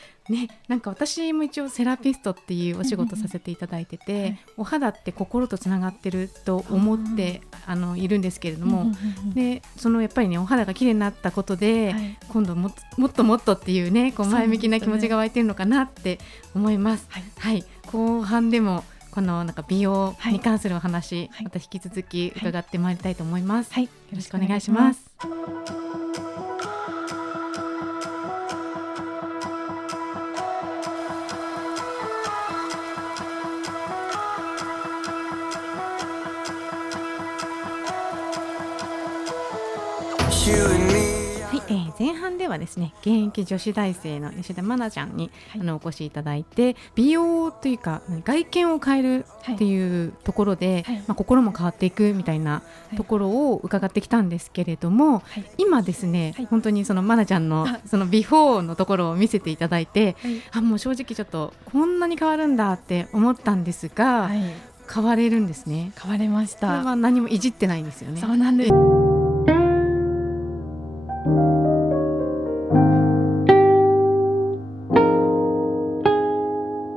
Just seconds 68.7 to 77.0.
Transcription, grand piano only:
Already playing: D#2 A#2 C#3 F3 A#3 G4
71.09 G5
71.25 D#3 G3 C#4 D#4 G4
71.37 F5
71.65 D#5
71.91 C#5
72.19 C5
72.46 A#4
72.70 G#2 D#3 A#3 C4
72.75 G5
74.90 F3 C4 D#4 G#4

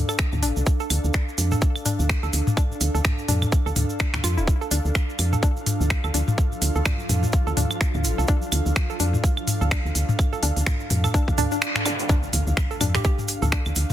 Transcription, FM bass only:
0.33 D2
0.43 A1
0.57 C2
0.90 D2
1.04 D2
1.38 F2
1.99 D2
2.23 D2
2.33 D2
2.81 D2
2.94 D2
3.28 F2
3.66 D2
3.76 D2
4.14 D2
4.24 F2
4.37 D1
4.71 D2
4.85 D2
5.19 F2
5.80 D2
6.04 D2
6.14 D2
6.62 D2
6.75 D2
7.09 F2
7.47 D2
7.57 D2
7.95 D2
8.04 A1
8.18 C2
8.52 D2
8.66 D2
9.00 F2
9.61 D2
9.85 D2
9.95 D2
10.43 D2
10.57 D2
10.90 F2
11.28 D2
11.38 D2
12.33 D2
12.47 D2
12.81 F2
13.42 D2
13.66 D2
13.76 D2

